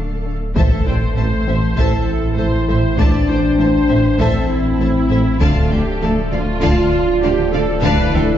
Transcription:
Already playing: D1 D3 A3 A4 F5 A5
0.26 D4
0.55 A1 A2 E3 A3 C4 A4 C5 E5 A5, taiko, impact
0.86 A1 A2 E4 C5 D5 G5
1.16 A1 A2 C4 C5 E5 A5
1.47 A1 A2 C4 C5 E5
1.77 A1 A2 A3 E4 A4 C5 E5 A5, taiko
2.37 A1 A2 A4 C5 E5 A5
2.68 A1 A2 A4 C5 E5
2.98 A1 A2 A3 D4 C5 D5 E5 A5, taiko
3.28 A1 A2 E4 C5 D5 G5
3.58 A1 A2 C4 C5 E5 A5
3.89 A1 A2 C4 C5 E5
4.19 A1 A2 A3 C4 A4 C5 E5 A5, taiko
4.51 E4
4.80 A1 A2 A4 C5 E5 A5
5.10 A1 A2 A4 C5 E5
5.40 D1 D2 D3 F3 A3 D4 F4 D5 F5 A5, taiko
5.71 D2 D3 A3 G4 D5 E5 G5
6.01 D2 D3 F3 A4 D5 F5 A5
6.31 D2 D3 F3 F4 D5 F5
6.61 D2 D3 F4 D5 F5 A5, taiko
7.23 D2 D3 D4 G4 D5 F5 A5
7.53 D2 D3 D4 A4 D5 F5
7.82 D2 D3 E4 B4 D5 F5 A5, taiko
8.13 D2 D3 A3 A4 D5 E5 G5

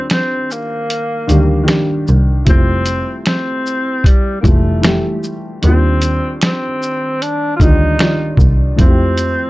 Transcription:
Already playing: D#3 G3 D4 F4
0.10 C4, finger snap, snare, closed hi-hat
0.51 A#3, shaker
0.90 closed hi-hat
1.27 D2 D#3 G3 D4, closed hi-hat, shaker
1.32 G4
1.63 D#3 G3 D4
1.68 G4, finger snap, snare, closed hi-hat
2.07 C2, shaker
2.45 F1 G3 A3 E4, kick, closed hi-hat
2.49 C4 F4
2.86 closed hi-hat, shaker
3.26 C4, finger snap, snare, closed hi-hat
3.66 shaker
4.04 G3, kick, closed hi-hat
4.41 E3 G3 A#3, kick
4.45 F1 A3 F4, closed hi-hat, shaker
4.81 E3 G3 A3, finger snap, snare, closed hi-hat
4.86 G4
5.23 shaker
5.62 D#2 D#3 G3 C4 D4, closed hi-hat
5.67 F4
6.02 closed hi-hat, shaker
6.42 C4, finger snap, snare, closed hi-hat
6.83 shaker
7.22 D4, closed hi-hat
7.56 D#3 F4, kick
7.61 D2 G3 D4 D#4 F4, closed hi-hat, shaker
7.98 D#3 G3 D5, finger snap, snare, closed hi-hat
8.03 F4
8.37 C2, kick, shaker
8.76 F2 F3 A3 E4, kick, closed hi-hat
8.80 C4 F4
8.87 G4
9.18 closed hi-hat, shaker

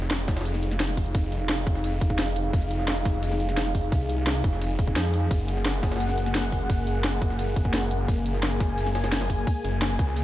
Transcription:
Already playing: F1 D#4 G#4 F5
0.02 snare
0.11 snare, closed hi-hat, ride
0.28 kick, snare, closed hi-hat, ride, shaker
0.37 snare, closed hi-hat
0.41 snare, closed hi-hat
0.45 closed hi-hat, ride
0.54 snare, shaker
0.63 closed hi-hat, ride, shaker
0.71 snare
0.80 snare, closed hi-hat, ride
0.89 snare
0.97 kick, closed hi-hat, open hi-hat, ride, shaker
1.06 closed hi-hat
1.15 F1, kick, closed hi-hat, ride
1.23 shaker
1.32 closed hi-hat, ride, shaker
1.49 snare, closed hi-hat, ride
1.67 kick, closed hi-hat, open hi-hat, ride, shaker
1.75 snare
1.84 closed hi-hat, ride
1.93 shaker
2.01 kick, closed hi-hat, ride, shaker
2.10 kick
2.19 snare, closed hi-hat, ride
2.27 snare, shaker
2.36 closed hi-hat, ride, shaker
2.53 F1, kick, closed hi-hat, ride
2.62 closed hi-hat
2.71 closed hi-hat, ride, shaker
2.79 snare
2.88 snare, closed hi-hat, ride
3.05 kick, snare, closed hi-hat, ride, shaker
3.14 closed hi-hat
3.23 closed hi-hat, ride
3.31 snare, shaker
3.40 closed hi-hat, ride, shaker
3.49 snare
3.57 snare, closed hi-hat, ride
3.66 snare
3.75 kick, closed hi-hat, open hi-hat, ride, shaker
3.83 closed hi-hat
3.92 C2, kick, closed hi-hat, ride
4.01 shaker
4.09 closed hi-hat, ride, shaker
4.27 snare, closed hi-hat, ride
4.44 F1, kick, closed hi-hat, open hi-hat, ride, shaker
4.53 snare
4.62 closed hi-hat, ride
4.70 closed hi-hat, shaker
4.79 kick, closed hi-hat, ride, shaker
4.87 kick
4.96 F2, snare, closed hi-hat, ride
5.05 snare, shaker
5.14 closed hi-hat, ride, shaker
5.31 F#1 A#3 F#5, kick, closed hi-hat, ride
5.40 closed hi-hat
5.48 closed hi-hat, ride, shaker
5.57 snare
5.66 snare, closed hi-hat, ride
5.83 kick, snare, closed hi-hat, ride, shaker
5.92 snare, closed hi-hat
5.96 snare, closed hi-hat
6.00 closed hi-hat, ride
6.09 snare, shaker
6.18 closed hi-hat, ride, shaker
6.26 snare
6.35 snare, closed hi-hat, ride
6.44 snare
6.52 kick, closed hi-hat, open hi-hat, ride, shaker
6.61 closed hi-hat
6.70 F#1, kick, closed hi-hat, ride
6.78 shaker
6.87 closed hi-hat, ride, shaker
7.04 snare, closed hi-hat, ride
7.22 kick, closed hi-hat, open hi-hat, ride, shaker
7.30 snare
7.39 closed hi-hat, ride
7.48 shaker
7.56 kick, closed hi-hat, ride, shaker
7.65 kick
7.74 snare, closed hi-hat, ride
7.82 snare, shaker
7.91 closed hi-hat, ride, shaker
8.08 F#1 G#5, kick, closed hi-hat, ride
8.17 closed hi-hat
8.26 closed hi-hat, ride, shaker
8.34 snare
8.43 snare, closed hi-hat, ride
8.60 kick, snare, closed hi-hat, ride, shaker
8.69 closed hi-hat
8.78 closed hi-hat, ride
8.86 snare, shaker
8.95 snare, closed hi-hat, ride, shaker
9.04 snare, closed hi-hat
9.12 snare, closed hi-hat, ride
9.21 snare, closed hi-hat
9.30 kick, closed hi-hat, open hi-hat, ride, shaker
9.38 closed hi-hat
9.47 kick, closed hi-hat, ride
9.56 shaker
9.64 F#1, closed hi-hat, ride, shaker
9.82 snare, closed hi-hat, ride
9.91 shaker
9.99 C#2, kick, closed hi-hat, open hi-hat, ride, shaker
10.08 snare
10.16 closed hi-hat, ride

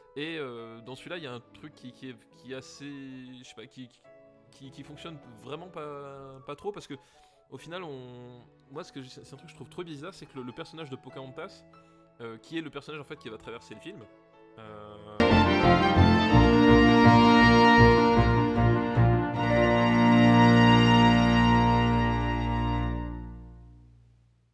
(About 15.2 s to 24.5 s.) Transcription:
Already playing: A#3 D4 F4 A#4
15.30 F1 F2 A3 F4 A4 A5
15.47 G3 D4 G4 G5
15.60 F1 F2 C4 D#4 F4
15.64 F2 F3 F4 F5
15.80 G3 D#4 G4 G5
15.97 F1 F2 A3 F4 A4 A5
16.17 D#4
16.29 A#3 D4 F4 A#5
16.33 A#1 A#2 A#3 F4 A#4
16.53 D4
16.68 A#1 A#2 F4
16.88 D4
17.04 A#1 A#2 F4
17.25 D4
17.41 A#1 A#2 F4
17.62 D4
17.78 A#1 A#2 F4
17.99 D4
18.17 A#1 A#2 F4
18.38 D4
18.56 A#1 A#2 F4
18.77 D4
18.95 A#1 A#2 F4
19.17 D4
19.36 A#1 A#2 A#3 D4 A#5
19.43 A#3
19.50 D4
19.57 F4
19.64 D5

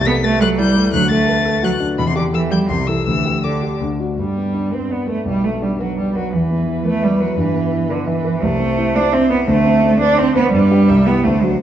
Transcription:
Already playing: C2
0.07 B3 A4 B6
0.24 A3 B4 A6
0.41 F#3 A4 F#6
0.58 G3 E4 G6
0.76 A3
0.93 D2 F#3 F#6
1.10 A3 A4 A6
1.28 B4
1.45 A4
1.63 F#3 F#4 F#6
1.80 D4
1.98 E2 B2 B5
2.07 C3 C6
2.15 D3 G4 D6
2.33 E3 A4 E6
2.51 G3 G4 G6
2.69 C2 C3 C6
2.87 E3 E4 A4 E6
3.07 D2 E3 E6
3.25 G4
3.43 D3 A4 D6
3.63 G4
3.81 D2
4.00 D4 F#4
4.17 G2 G3
4.36 B3
4.54 D4
4.72 C4 B4
4.89 B3 D5
5.07 A3 B4
5.25 B1 G3
5.43 A3 B3
5.62 G3 D4
5.79 F#3 F#4 B4
5.97 G3 D5
6.15 F#3 F#4 B4
6.33 E2 E3 B4
6.50 B3
6.67 E4
6.85 A3 B4
7.02 G3 E5
7.20 F#3 B4
7.37 G2 E3
7.54 B3
7.72 E4
7.89 D3 B4
8.07 E3 E5
8.25 B4
8.42 C2 A3 C5
8.60 C4
8.78 E4
8.96 D4 C5
9.13 C4 E5
9.30 B3 C5
9.48 D2 A3
9.66 C4
9.84 D4
10.00 D4 C5
10.18 C4 D5
10.36 B3 C5
10.52 G2 G3 B4
10.71 D4 G4
10.88 C2 E5
11.07 B3 E4 G4
11.24 D2 A3 C5
11.42 F#3 D4 F#4

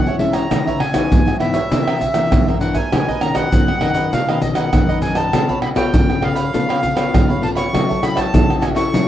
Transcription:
Already playing: E3 G#3 C#4 E4 F#5
0.06 C#5 E5 G#5, pandeiro, shaker, surdo
0.19 G#3 C#4 E4 A4 C#5 E5 G#5, pandeiro
0.33 C#5 E5 G#5 A#5, pandeiro, tamborim, shaker
0.51 C#3 E3 B3 D#4 E4 B4 C#5 E5, pandeiro, tamborim, shaker, surdo
0.67 B4 C#5 E5, pandeiro, shaker, surdo
0.80 G#5, muted cavaquinho stroke, pandeiro, tamborim
0.93 E3 B3 D#4 B4 C#5 E5, pandeiro, tamborim, shaker, surdo
1.11 G#2 E4 B4 C#5 E5, pandeiro, shaker, surdo
1.28 pandeiro, tamborim, shaker
1.40 E3 B3 D#4 E4 B4 C#5 E5, pandeiro, tamborim, surdo
1.54 B4 C#5 E5, pandeiro, shaker
1.72 C3 E3 A#3 D4 E4 A#4 C5 E5, pandeiro, shaker, surdo
1.87 A#4 C5 E5, pandeiro, tamborim, shaker
2.00 muted cavaquinho stroke, pandeiro, shaker, surdo
2.14 E3 A#3 D4 A#4 C5 E5, pandeiro, tamborim, shaker
2.32 G2, pandeiro, tamborim, shaker, surdo
2.48 A#4 C5 E5, pandeiro, tamborim, shaker, surdo
2.60 E3 A#3 D4 E4 A#4 C5 E5 F#5, pandeiro, shaker
2.74 A#4 C5 E5 G#5, pandeiro, shaker, surdo
2.92 B2 D#3 A#3 C#4 D#4 A#4 B4 D#5, pandeiro, tamborim, shaker, surdo
3.08 A#4 B4 D#5, pandeiro, shaker, surdo
3.21 D#3 A#3 C#4 A#5, muted cavaquinho stroke, pandeiro, tamborim, shaker
3.35 A#4 B4 D#5 F#5, pandeiro, tamborim, shaker, surdo
3.52 F#2 D#3 A#3 C#4 D#4 A#4 B4 D#5, pandeiro, shaker, surdo
3.68 pandeiro, tamborim, shaker
3.81 D#3 A#3 C#4 D#4 A#4 B4 D#5, pandeiro, tamborim
3.95 A#4 B4 D#5, pandeiro, shaker
4.13 B2 D#4 A#4 B4 D#5 F5, pandeiro, shaker, surdo
4.29 D#3 A#3 C#4 A#4 B4 D#5, pandeiro, tamborim, shaker
4.41 D#5, muted cavaquinho stroke, pandeiro, shaker, surdo
4.55 A#4 B4 D#5 F#5, pandeiro, tamborim, shaker
4.73 F#2 D#3 A#3 C#4, pandeiro, tamborim, shaker, surdo
4.89 A#4 B4 D#5, pandeiro, shaker, surdo
5.02 D#4 A#4 B4 D#5 G#5, pandeiro, shaker
5.15 A#4 B4 D#5 A5, pandeiro, tamborim, shaker
5.33 C#3 B3 F4 A4 C#5 F5 B5, pandeiro, tamborim, shaker, surdo
5.49 C#5 F5 B5, pandeiro, shaker, surdo
5.62 B5, muted cavaquinho stroke, pandeiro, tamborim
5.75 B3 F4 A4 C#5 F5 G5 B5, pandeiro, tamborim, shaker, surdo
5.93 C#3 A4 C#5 F5 B5, pandeiro, shaker, surdo
6.10 pandeiro, tamborim, shaker
6.22 B3 F4 A4 C#5 F5 B5, pandeiro, tamborim
6.35 C#5 F5 B5, pandeiro, shaker
6.53 C#3 B3 F4 A4 C#5 F5 B5, pandeiro, shaker, surdo
6.69 C#5 F5 B5, pandeiro, tamborim, shaker
6.81 muted cavaquinho stroke, pandeiro, shaker, surdo
6.95 B3 F4 A4 C#5 F5 B5, pandeiro, tamborim, shaker
7.14 C#3, pandeiro, tamborim, shaker, surdo
7.29 C#5 F5 B5, pandeiro, shaker, surdo
7.42 B3 F4 A4 C#5 F5 A5 B5, pandeiro
7.55 C#5 F5 B5 C#6, pandeiro, tamborim, shaker
7.73 F#3 C#4 E4 F#4 A4 C#5 E5, pandeiro, tamborim, shaker, surdo
7.89 A4 C#5 E5, pandeiro, shaker, surdo
8.01 C#4 E4 A4 B5, muted cavaquinho stroke, pandeiro, tamborim, shaker
8.15 A4 C#5 E5 A5, pandeiro, tamborim, shaker, surdo
8.32 C#3 C#4 E4 F#4 A4 C#5 E5, pandeiro, shaker, surdo
8.50 pandeiro, tamborim, shaker
8.61 F#4 A4 C#5 E5 G#5, pandeiro, tamborim, shaker
8.75 C#4 E4 A4 C#5 E5 C#6, pandeiro, shaker
8.93 F#3 F#4 A4 C#5 E5, pandeiro, shaker, surdo

